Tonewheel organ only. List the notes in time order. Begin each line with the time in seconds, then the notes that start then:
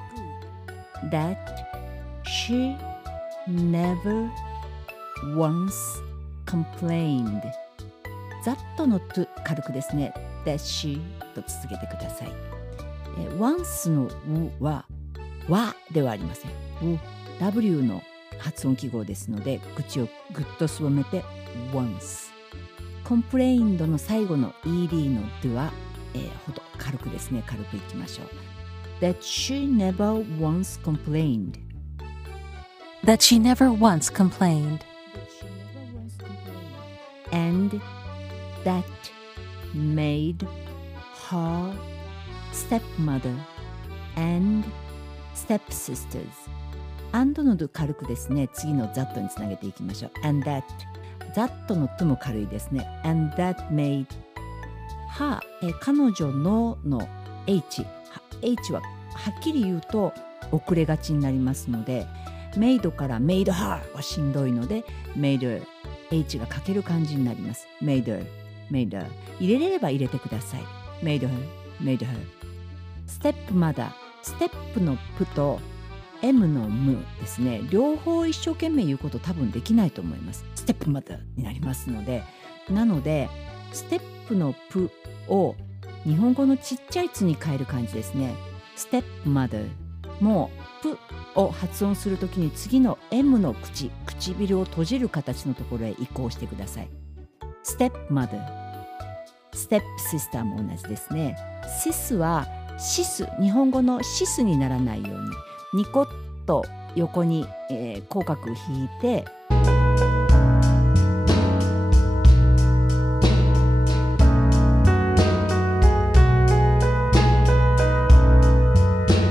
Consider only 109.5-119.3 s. Already playing: A3 D#4 B4
110.28 D#4 A4 B4
114.20 A3 B4 D#5
118.09 A4 B4 D#5